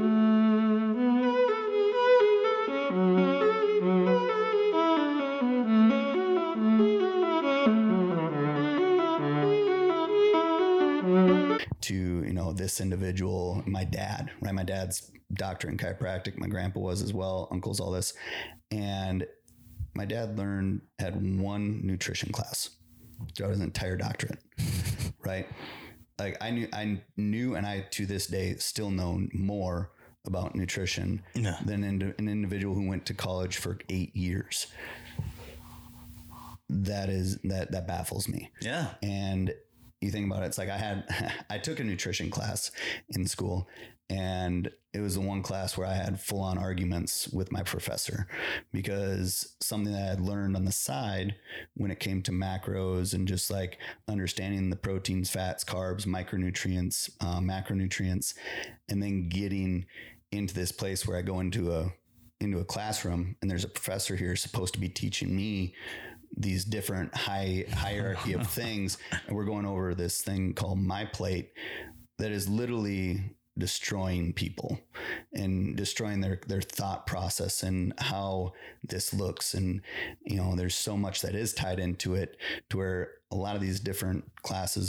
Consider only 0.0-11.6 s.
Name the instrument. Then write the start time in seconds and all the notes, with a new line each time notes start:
viola
0.00 A3
0.97 B3
1.23 B4
1.48 A4
1.70 G#4
1.95 B4
2.20 G#4
2.44 A4
2.70 C#4
2.93 F#3
3.18 C#4
3.41 A4
3.62 G#4
3.82 F#3
4.06 B4
4.29 A4
4.52 G#4
4.75 E4
4.97 D4
5.19 C#4
5.41 B3
5.66 A3
5.90 C#4
6.14 F#4
6.36 E4
6.58 A3
6.79 G#4
7.00 F#4
7.22 E4
7.44 C#4
7.66 A3
7.89 F#3
8.11 E3
8.32 D3
8.56 D4
8.77 F#4
8.98 E4
9.21 D3
9.42 G#4
9.67 F#4
9.90 E4
10.10 G#4
10.34 E4
10.58 F#4
10.80 D4
11.04 F#3
11.28 D4
11.49 A4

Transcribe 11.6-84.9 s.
to, you know, this individual, my dad, right? My dad's doctor in chiropractic. My grandpa was as well, uncles, all this. And my dad learned, had one nutrition class throughout his entire doctorate, right? Like I knew, I knew, and I to this day still know more about nutrition no. than an individual who went to college for eight years that is that that baffles me. Yeah. And you think about it, it's like I had I took a nutrition class in school and it was the one class where I had full on arguments with my professor because something that I had learned on the side when it came to macros and just like understanding the proteins, fats, carbs, micronutrients, uh, macronutrients, and then getting into this place where I go into a into a classroom and there's a professor here supposed to be teaching me these different high hierarchy of things. And we're going over this thing called my plate that is literally destroying people and destroying their their thought process and how this looks. And you know there's so much that is tied into it to where a lot of these different classes